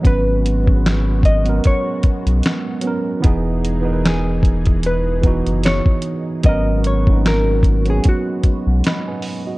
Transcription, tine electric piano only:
0.01 F#3 B3
0.05 C#4 B4
0.64 F#3 B3 C#4
0.70 G#4
0.76 B4
1.44 F#3 B3 C#4
1.49 A#4
2.81 F#3 B3 C#4
2.87 A#4
3.20 E3 B3 D#4
3.26 G#4
3.81 E3 B3 D#4
3.87 A#4
3.93 B4
5.22 E3 B3 D#4
5.27 F#4
6.43 F#3 B3 C#4
6.49 A#4
7.06 F#3 A#3 C#4
7.12 B3 D#4
7.85 F#3 B3 C#4
7.91 C#5
8.86 D#5 B5
9.08 B4 G#5
9.47 F#4 D#5

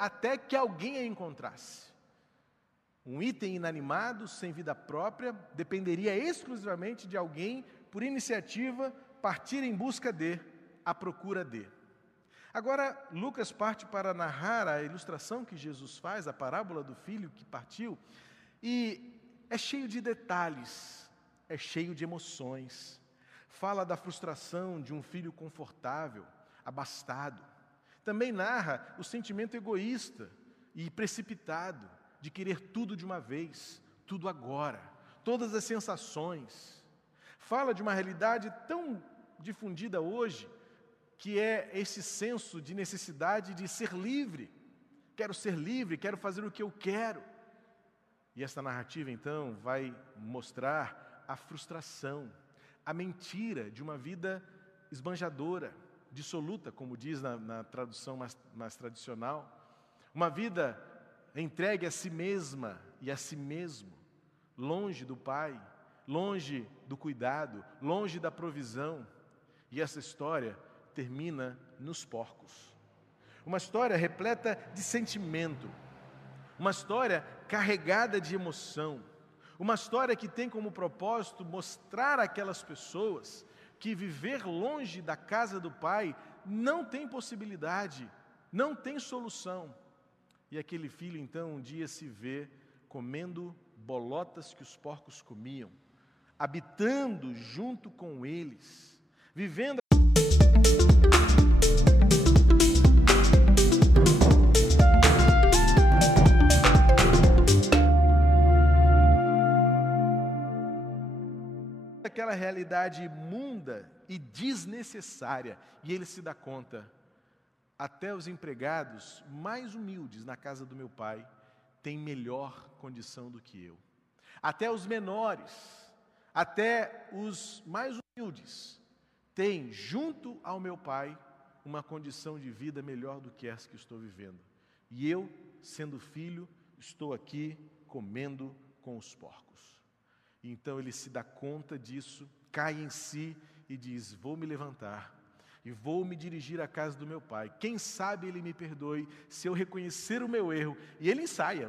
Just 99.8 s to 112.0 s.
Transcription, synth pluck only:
99.92 D4
100.16 A4
100.41 D5
100.55 A3
100.65 A4
100.79 F4
101.04 G4
101.14 F4
101.38 D4
101.62 A4
101.87 C5
102.02 G3
102.11 G4
102.26 E4
102.50 E4
102.60 E4
102.85 C4
103.09 G4
103.33 C5
103.48 G3
103.57 G4
103.72 E4
103.96 G4
104.06 F4
104.31 D4
104.55 A4
104.79 D5
104.94 A3
105.04 A4
105.19 F4
105.43 G4
105.52 F4
105.77 G4
106.01 D5
106.26 G5
106.40 D4
106.50 D5
106.65 B4
106.89 C5
106.99 G4
107.13 F4
107.23 C5
107.38 F4
107.48 G4
107.72 D4

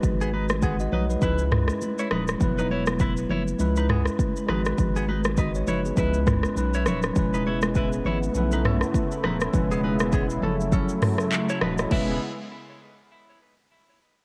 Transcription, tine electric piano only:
Already playing: G#3 D#4 F#4 B4
0.63 F#5
0.80 F#4 D#5
0.92 C#5
1.10 D#4 B4
1.19 G#3 C#4 E4
1.24 B4
2.38 F#3 B3 E4
2.43 B4
3.59 G#3 C#4 E4 B4
4.46 G#3 D#4 F#4
4.51 B4
5.38 F#4 D#5
5.55 C#5
5.67 D#4 B4
5.85 B3 G#4
5.96 G#3 C#4 E4 B4
6.55 F#3 C#4 D#4 B4
7.13 G#3 C#4 E4
7.18 B4
8.32 A3 C#4 E4
8.37 B4
9.53 G#3 C#4 E4 B4
10.40 F#3 C#4 E4
10.45 A4
11.49 E4 C#5
11.62 F#4 D#5
11.79 E4 C#5
11.91 G#3 C#4 E4 B4

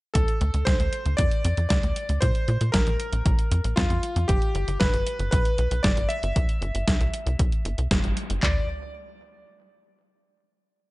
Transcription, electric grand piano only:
0.14 A4
0.65 C5
1.17 D5
1.69 D5
2.21 C5
2.72 A#4
3.76 F4
4.28 G4
4.80 B4
5.31 B4
5.83 D5
6.09 E5
8.43 D5

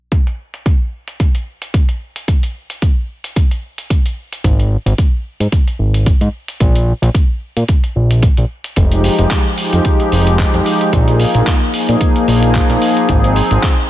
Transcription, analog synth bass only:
4.44 G#1
4.86 G#1
5.40 G#2
5.79 G#1
6.21 G#2
6.61 A#1
7.02 A#1
7.57 A#2
7.96 A#1
8.38 A#1
8.77 F1
9.19 F1
9.73 F2
10.12 F1
10.54 F2
10.93 A#1
11.35 A#1
11.89 A#2
12.28 A#1
12.70 A#2
13.09 G#1
13.51 G#1

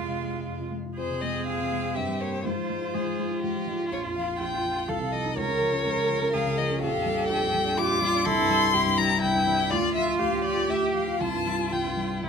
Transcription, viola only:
Already playing: G#3
0.98 C4
2.45 F4
4.89 A4
5.37 A#4
6.82 A4
7.78 G4
8.02 F4
8.26 E4
8.74 E4
9.71 F4
10.20 G4
11.21 F4
12.23 E4

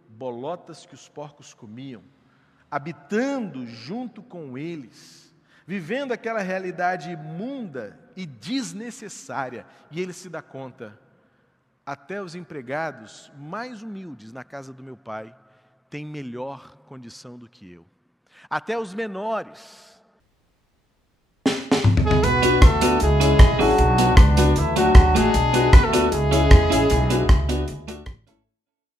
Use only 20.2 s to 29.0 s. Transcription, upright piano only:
22.43 B3 D4 F#4
22.82 B3 D4 F#4
23.21 C#4 E4 G#4
23.59 C#4 E4 G#4
23.98 B3 D4 F#4
24.37 B3 D4 F#4
24.77 A3 D4 F#4
25.15 A3 D4 F#4
25.54 B3 D4 F#4
25.93 B3 D4 F#4
26.32 C#4 E4 G#4
26.71 C#4 E4 G#4
27.11 B3 D4 F#4
27.49 B3 D4 F#4
27.88 A3 D4 F#4
28.27 A3 C#4 E4

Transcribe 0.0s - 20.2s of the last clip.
bolotas que os porcos comiam, habitando junto com eles, vivendo aquela realidade imunda e desnecessária, e ele se dá conta: até os empregados mais humildes na casa do meu pai têm melhor condição do que eu. Até os menores,